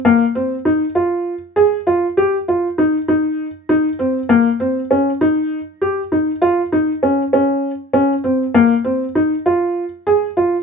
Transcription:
\new Staff \with { instrumentName = "Felt piano" } { \time 7/8 \key bes \dorian \tempo 4 = 99 bes8 c'8 ees'8 f'4 aes'8 f'8 | g'8 f'8 ees'8 ees'4 ees'8 c'8 | bes8 c'8 des'8 ees'4 g'8 ees'8 | f'8 ees'8 des'8 des'4 des'8 c'8 |
bes8 c'8 ees'8 f'4 aes'8 f'8 | }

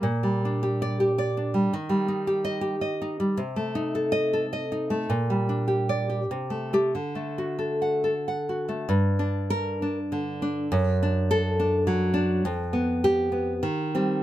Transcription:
\new Staff \with { instrumentName = "Nylon-string guitar" } { \time 3/4 \key g \minor \tempo 4 = 103 << { r4 \tuplet 3/2 { r8 d''4 } r4 | r4 \tuplet 3/2 { r8 ees''4 } r4 | r4 \tuplet 3/2 { r8 ees''4 } r4 | r4 \tuplet 3/2 { r8 d''4 r4 g'8 } |
r4 \tuplet 3/2 { r8 fis''4 } r4 | r4 bes'4 r4 | r4 a'4 r4 | r4 g'4 r8 c'8 | } \\ { \tuplet 3/2 { bes,8 g8 d'8 g'4 g'8 d''8 d'8 g8 } | \tuplet 3/2 { ees8 g8 ees'8 g'4 g'8 ees''8 ees'8 g8 } | \tuplet 3/2 { c8 a8 ees'8 a'4 a'8 ees''8 ees'8 a8 } | \tuplet 3/2 { bes,8 g8 d'8 g'4 g'8 c8 a8 a8 } |
\tuplet 3/2 { d8 a8 fis'8 a'4 a'8 fis''8 fis'8 a8 } | g,8 d'4 d'8 d8 d'8 | fis,8 d'4 d'8 fis8 d'8 | f,8 b4 b8 ees8 g8 | } >> }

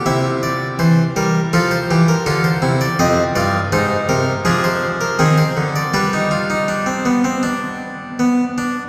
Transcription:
<<
  \new Staff \with { instrumentName = "Harpsichord" } { \time 4/4 \key f \mixolydian \tempo 4 = 81 << { e''8 d''8 c''8 bes'8 a'16 c''8 bes'16 a'16 c''8 d''16 | \key g \phrygian ees''8 d''8 c''8 bes'8 aes'16 c''8 bes'16 aes'16 c''8 d''16 | b'2.~ b'8 r8 | } \\ { e'2 f'8 g'8 f'8 e'8 | c'8 f'8 ees'4 d'4 c'4 | d'16 ees'16 f'16 ees'16 d'16 c'16 b16 c'16 d'4 b8 d'8 | } >> }
  \new Staff \with { instrumentName = "Harpsichord" } { \clef bass \time 4/4 \key f \mixolydian c4 e8 g8 f8 e8 d8 c8 | \key g \phrygian f,8 g,8 aes,8 c8 f4 ees8 d8 | g2.~ g8 r8 | }
>>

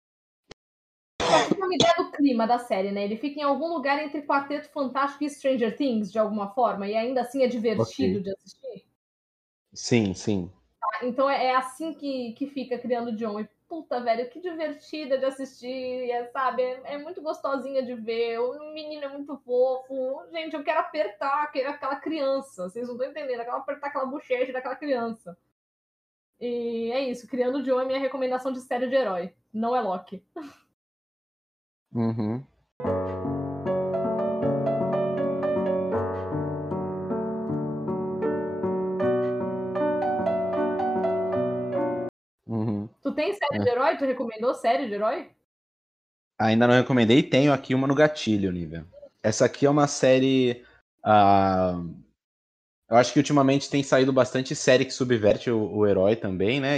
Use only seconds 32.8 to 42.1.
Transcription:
<<
  \new Staff \with { instrumentName = "Felt piano" } { \time 4/4 \key fis \minor \tempo 4 = 78 << { cis''4 \tuplet 3/2 { cis''8 e''8 d''8 cis''8 e''8 d''8 cis''8 d''8 cis''8 } | a'4 r2 a'4 | d''4 \tuplet 3/2 { d''8 fis''8 e''8 d''8 fis''8 e''8 } d''8 cis''8 | } \\ { a'2 a'2 | fis'2 r2 | fis'2 fis'4. eis'8 | } >> }
  \new Staff \with { instrumentName = "Felt piano" } { \clef bass \time 4/4 \key fis \minor fis,8 cis8 fis8 a8 cis8 fis8 cis'8 fis8 | fis,8 d8 fis8 a8 d8 fis8 d'8 fis8 | b,8 fis8 d'8 fis8 d'8 fis8 b,8 d'8 | }
>>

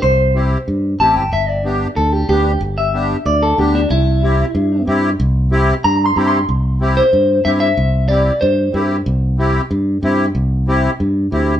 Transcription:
<<
  \new Staff \with { instrumentName = "Clean electric guitar" } { \time 4/4 \key c \major \tempo 4 = 186 c''4 r2 a''8 g''8 | e''8 d''4. a'8 g'8 g'4 | r8 e''4. d''8 a'8 g'8 d'8 | e'2. r4 |
r2 \tuplet 3/2 { bes''4 c'''8 bes''8 c'''4 } | r4. c''4. e''8 e''8~ | e''4 d''4 c''4. r8 | r1 |
r1 | }
  \new Staff \with { instrumentName = "Accordion" } { \time 4/4 \key c \major r4 <c' e' g'>8 r4. <c' e' g'>8 r8 | r4 <b d' g'>8 r4. <b d' g'>8 r8 | r4 <b d' g'>8 r4. <b d' g'>8 r8 | r4 <c' e' g'>8 r4. <c' e' g'>8 r8 |
r4 <c' e' g'>8 r4. <c' e' g'>8 r8 | r4 <c' e' g'>8 r4. <c' e' g'>8 r8 | r4 <c' e' g'>8 r4. <c' e' g'>8 r8 | r4 <c' e' g'>8 r4. <c' e' g'>8 r8 |
r4 <c' e' g'>8 r4. <c' e' g'>8 r8 | }
  \new Staff \with { instrumentName = "Fingered electric bass" } { \clef bass \time 4/4 \key c \major c,2 g,4 a,,8 g,,8 | g,,2 d,4 d,4 | g,,2 d,4 d,4 | c,2 g,4 g,4 |
c,2 g,4 g,4 | c,2 g,4 g,4 | c,2 g,4 g,4 | c,2 g,4 g,4 |
c,2 g,4 d,4 | }
>>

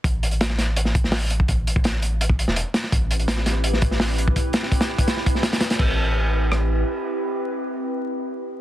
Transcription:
<<
  \new Staff \with { instrumentName = "Ambient pad" } { \time 4/4 \key a \minor \tempo 4 = 167 r1 | r1 | <c' e' g' b'>2. <c' e' g' b'>8 <c' e' g' b'>8 | <c' e' g' b'>2.~ <c' e' g' b'>8 <c' e' g' b'>8 |
<c' e' g' b'>1~ | <c' e' g' b'>1 | }
  \new Staff \with { instrumentName = "Sub bass" } { \clef bass \time 4/4 \key a \minor a,,1 | a,,2~ a,,8. e,,8 r8. | a,,1 | r1 |
a,,2. r4 | r1 | }
  \new DrumStaff \with { instrumentName = "Drums" } \drummode { \time 4/4 <hh bd>8 hh16 hh16 <hh sn>16 sn16 <hh sn>8 hh16 sn16 <hh bd>16 sn16 <hho sn>8 hh16 bd16 | <hh bd>8 hh16 bd16 <hh sn>8 hh8 hh16 bd16 hh16 sn16 hh8 <hh sn>16 sn16 | <hh bd>8 hh16 hh16 <hh sn>16 sn16 <hh sn>8 hh16 sn16 <hh bd>16 sn16 <hho sn>8 hh16 bd16 | <hh bd>8 <hh sn>16 sn16 <hh bd>16 <hh sn>8 <hh bd>16 <hh sn>16 sn16 <hh bd>16 sn16 <hh sn>16 <hh sn>16 <hh sn>16 <hh sn>16 |
<cymc bd>4 r4 ss4 r4 | r4 r4 r4 r4 | }
>>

